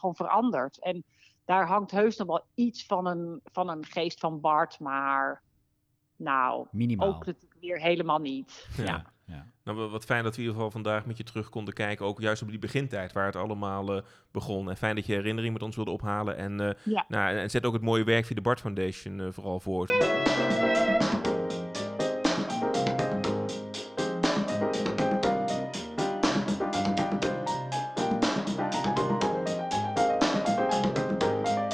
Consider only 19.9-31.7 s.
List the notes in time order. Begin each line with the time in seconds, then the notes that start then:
19.90 G#2
20.00 G#3 D#4 E4 F#4 C#5 E5, closed hi-hat, low conga
20.14 C#2
20.26 C2, snare, closed hi-hat
20.36 A#3 D4 E4 G4 C5
20.50 A#1, closed hi-hat, high conga
20.62 A#3 D4 E4 G4 C5
20.75 D2 C5, closed hi-hat
20.88 high conga
21.00 E2, snare, high conga, low conga
21.12 floor tom, high conga
21.24 F2 G#3 C4 D#4 G4 A#4, kick, closed hi-hat
21.50 F2, closed hi-hat
21.75 G#2 D5, closed hi-hat
21.99 G#3 C4 D#4 G4 C5 D#5, closed hi-hat, low conga
22.24 F2, snare, closed hi-hat
22.38 high conga, low conga
22.49 A#2 G5, closed hi-hat
22.61 G#3 C4 D#4 G4 A#4
22.74 C2 F5, closed hi-hat
22.86 kick, high conga
22.98 G#3 C4 D#4 G4 C5 D#5, muted upright bass stroke, kick, closed hi-hat, low conga
23.11 G2, high conga
23.24 G#2 G#3 C4 D#4 G4 A#4, kick, closed hi-hat
23.49 G#2, closed hi-hat
23.74 closed hi-hat
23.97 F3 G#3 C4 D#4 G4 C5, closed hi-hat, low conga
24.23 D5, snare, closed hi-hat
24.37 high conga, low conga
24.48 G#2 D#5, closed hi-hat
24.61 G#3 C4 D#4 G4 A#4
24.73 G#2, closed hi-hat
24.86 kick, high conga
24.98 G#2 G#3 C4 D#4 G4 C5 G5, kick, closed hi-hat, low conga
25.11 muted upright bass stroke, high conga
25.22 C2 G3 D4 D#4 F4 A#4 F5, kick, closed hi-hat
25.48 C2 D#5, closed hi-hat
25.74 D#2, closed hi-hat
25.98 G3 D4 D#4 F4 G4, closed hi-hat, low conga
26.23 C2, snare, closed hi-hat
26.35 high conga, low conga
26.48 F2, closed hi-hat, high conga
26.60 G3 D4 D#4 F4 G4
26.73 G2 F5, closed hi-hat
26.85 kick, high conga
26.97 G3 D4 D#4 F4 G4 G5, muted upright bass stroke, kick, closed hi-hat, low conga
27.12 C2, high conga
27.22 G3 D4 D#4 F4 C5, kick, closed hi-hat
27.46 C3 A#5, closed hi-hat
27.72 G#5, closed hi-hat
27.96 A#2 G3 D4 D#4 F4 A#4 G5, closed hi-hat, low conga
28.11 high conga
28.22 snare, closed hi-hat
28.36 high conga, low conga
28.47 C2, closed hi-hat, high conga
28.58 G3 D4 D#4 F4 G4 A5
28.72 C2 A#5, closed hi-hat
28.84 G#5, kick, high conga
28.96 C3 G3 D4 D#4 F4 A#4 C6, kick, closed hi-hat, low conga
29.09 A#5, muted upright bass stroke, high conga
29.20 F2 G#3 C4 D#4 G4 A#4 G#5, kick, closed hi-hat
29.35 C5
29.46 F2 D#5, closed hi-hat
29.59 G5
29.71 G#2 G#5, closed hi-hat
29.84 G5
29.96 G#3 C4 D#4 G4 A#4 F5, closed hi-hat, low conga
30.09 D#5
30.21 F2 D5, snare, closed hi-hat
30.34 D#5, high conga, low conga
30.45 A#2 F5, closed hi-hat, high conga
30.57 G#3 C4 D#4 G4 C5 G5
30.69 C2 G#5, closed hi-hat
30.84 kick, high conga
30.95 G#3 C4 D#4 G4 C5, muted upright bass stroke, kick, closed hi-hat, low conga
31.09 F2, high conga
31.21 G#2 G#3 C4 D#4 G4 A#4, kick, closed hi-hat
31.44 G#2 F5, closed hi-hat
31.57 D5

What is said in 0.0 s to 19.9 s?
gewoon veranderd. En daar hangt heus nog wel iets van een, van een geest van Bart, maar nou, Minimaal. ook natuurlijk weer helemaal niet. Ja. Nou, wa- wat fijn dat we in ieder geval vandaag met je terug konden kijken. Ook juist op die begintijd waar het allemaal eh, begon. En fijn dat je herinnering met ons wilde ophalen. En, eh, Ja. nou, en zet ook het mooie werk via de Bart Foundation eh, vooral voort.